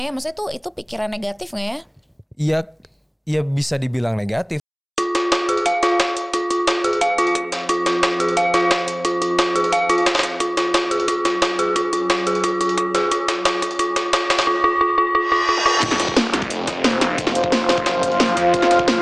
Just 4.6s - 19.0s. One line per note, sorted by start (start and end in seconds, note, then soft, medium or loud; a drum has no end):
4.98 5.03 F4 loud
4.98 10.36 F4 medium
4.98 10.36 C5 medium
4.98 7.66 F5 medium
4.98 kick medium
4.98 closed hi-hat medium
5.15 5.27 F4 medium
5.15 snare medium
5.15 closed hi-hat medium
5.32 5.44 F4 loud
5.32 kick loud
5.32 snare loud
5.32 closed hi-hat medium
5.49 5.54 G#4 medium
5.49 closed hi-hat medium
5.57 closed hi-hat soft
5.66 5.78 F5 loud
5.66 kick loud
5.66 closed hi-hat loud
5.66 closed hi-hat medium
5.83 5.91 F4 loud
5.83 snare soft
5.83 closed hi-hat medium
6.00 kick medium
6.00 snare loud
6.00 closed hi-hat loud
6.00 closed hi-hat medium
6.17 closed hi-hat medium
6.33 6.39 F4 loud
6.33 kick loud
6.33 closed hi-hat medium
6.50 6.63 F4 medium
6.50 closed hi-hat medium
6.67 6.80 F4 loud
6.67 kick loud
6.67 snare loud
6.67 closed hi-hat medium
6.84 6.89 G#4 medium
6.84 closed hi-hat medium
6.93 closed hi-hat soft
7.01 7.14 F5 loud
7.01 kick loud
7.01 closed hi-hat medium
7.18 7.27 F4 loud
7.18 closed hi-hat medium
7.27 closed hi-hat soft
7.35 kick loud
7.35 closed hi-hat medium
7.52 snare soft
7.52 closed hi-hat medium
7.69 7.74 F4 loud
7.69 10.38 D#5 medium
7.69 kick medium
7.69 closed hi-hat medium
7.86 7.99 F4 medium
7.86 snare medium
7.86 closed hi-hat medium
8.03 8.16 F4 loud
8.03 kick loud
8.03 snare loud
8.03 closed hi-hat medium
8.20 8.25 G#4 medium
8.20 closed hi-hat medium
8.29 closed hi-hat soft
8.37 8.50 F5 loud
8.37 kick loud
8.37 closed hi-hat medium
8.54 8.62 F4 loud
8.54 snare medium
8.54 closed hi-hat medium
8.71 kick loud
8.71 snare loud
8.71 closed hi-hat medium
8.88 closed hi-hat medium
9.05 9.10 F4 loud
9.05 kick medium
9.05 closed hi-hat medium
9.22 9.34 F4 medium
9.22 closed hi-hat medium
9.39 9.51 F4 loud
9.39 kick loud
9.39 snare loud
9.39 closed hi-hat medium
9.55 9.61 G#4 medium
9.55 closed hi-hat medium
9.64 closed hi-hat soft
9.72 9.85 F5 loud
9.72 kick loud
9.72 closed hi-hat medium
9.89 9.98 F4 loud
9.89 closed hi-hat medium
9.98 closed hi-hat soft
10.06 kick loud
10.06 snare loud
10.06 closed hi-hat medium
10.15 snare medium
10.15 closed hi-hat medium
10.19 snare medium
10.19 closed hi-hat medium
10.23 snare soft
10.23 closed hi-hat medium
10.40 14.43 F#3 medium
10.40 10.45 F4 medium
10.40 14.43 C#5 medium
10.40 14.43 G#5 medium
10.40 kick loud
10.40 closed hi-hat medium
10.57 10.70 F4 medium
10.57 snare medium
10.57 closed hi-hat medium
10.74 10.87 F4 medium
10.74 kick loud
10.74 snare loud
10.74 closed hi-hat medium
10.91 10.96 G#4 medium
10.91 closed hi-hat medium
11.00 closed hi-hat soft
11.08 11.13 F4 medium
11.08 kick loud
11.08 closed hi-hat medium
11.25 11.38 F4 medium
11.25 snare medium
11.25 closed hi-hat medium
11.42 11.55 F4 medium
11.42 kick loud
11.42 snare loud
11.42 closed hi-hat medium
11.59 11.64 G#4 medium
11.59 closed hi-hat medium
11.76 11.81 F4 loud
11.76 kick loud
11.76 closed hi-hat medium
11.93 12.05 F4 medium
11.93 closed hi-hat medium
12.10 12.22 F4 medium
12.10 kick loud
12.10 snare loud
12.10 closed hi-hat medium
12.27 12.32 G#4 medium
12.27 closed hi-hat medium
12.35 closed hi-hat soft
12.44 12.49 F4 loud
12.44 kick loud
12.44 closed hi-hat medium
12.61 12.73 F4 medium
12.61 closed hi-hat medium
12.69 closed hi-hat soft
12.78 12.90 F4 medium
12.78 kick loud
12.78 closed hi-hat medium
12.95 13.00 G#4 medium
12.95 snare soft
12.95 closed hi-hat medium
13.11 13.17 F4 loud
13.11 kick loud
13.11 closed hi-hat medium
13.11 closed hi-hat loud
13.28 13.41 F4 medium
13.28 kick loud
13.28 snare medium
13.28 closed hi-hat medium
13.45 13.50 F4 loud
13.45 kick loud
13.45 snare loud
13.45 closed hi-hat medium
13.45 closed hi-hat loud
13.62 13.75 F4 medium
13.62 kick loud
13.62 closed hi-hat medium
13.71 closed hi-hat soft
13.79 13.84 F4 loud
13.79 kick loud
13.79 closed hi-hat medium
13.79 closed hi-hat loud
13.96 14.09 F4 medium
13.96 kick loud
13.96 snare medium
13.96 closed hi-hat medium
14.13 14.18 F4 loud
14.13 kick loud
14.13 snare loud
14.13 closed hi-hat medium
14.13 closed hi-hat loud
14.30 14.43 F4 medium
14.30 kick loud
14.30 snare loud
14.30 closed hi-hat medium
14.39 snare loud
14.39 closed hi-hat medium
14.47 14.52 F4 loud
14.64 14.69 F4 loud
14.81 14.86 F4 loud
14.98 15.03 F4 loud
15.15 15.20 F4 loud
15.15 reverse cymbal medium
15.32 15.37 F4 loud
15.49 15.54 F4 loud
15.57 high tom medium
15.66 15.71 F4 loud
15.66 mid tom medium
15.74 mid tom medium
15.83 16.32 F1 loud
15.83 19.01 F4 medium
15.83 18.51 C5 medium
15.83 19.01 F5 medium
15.83 kick loud
15.83 closed hi-hat medium
15.83 crash loud
15.83 sub drop medium
15.91 snare soft
16.00 snare medium
16.00 closed hi-hat loud
16.00 closed hi-hat medium
16.08 kick loud
16.17 snare loud
16.17 closed hi-hat medium
16.33 16.49 C2 loud
16.33 snare medium
16.33 closed hi-hat loud
16.33 closed hi-hat medium
16.42 kick loud
16.42 closed hi-hat soft
16.50 17.85 F1 loud
16.50 closed hi-hat medium
16.67 kick medium
16.67 snare medium
16.67 closed hi-hat loud
16.67 closed hi-hat medium
16.84 snare loud
16.84 closed hi-hat medium
17.01 snare medium
17.01 closed hi-hat medium
17.18 kick loud
17.18 closed hi-hat medium
17.27 snare soft
17.35 closed hi-hat medium
17.44 kick loud
17.52 snare loud
17.52 closed hi-hat medium
17.69 snare loud
17.69 snare soft
17.69 closed hi-hat medium
17.69 open hi-hat medium
17.78 kick loud
17.78 closed hi-hat soft
17.86 18.36 F#1 loud
17.86 snare loud
17.86 closed hi-hat medium
18.03 kick medium
18.03 closed hi-hat loud
18.03 closed hi-hat medium
18.12 closed hi-hat soft
18.20 snare loud
18.20 closed hi-hat medium
18.28 closed hi-hat soft
18.37 18.52 F2 loud
18.37 kick medium
18.37 snare soft
18.37 closed hi-hat medium
18.37 closed hi-hat loud
18.54 19.01 F1 loud
18.54 19.01 A#4 medium
18.54 kick loud
18.54 closed hi-hat medium
18.62 snare soft
18.71 snare medium
18.71 closed hi-hat medium
18.79 kick loud
18.88 snare loud
18.88 closed hi-hat medium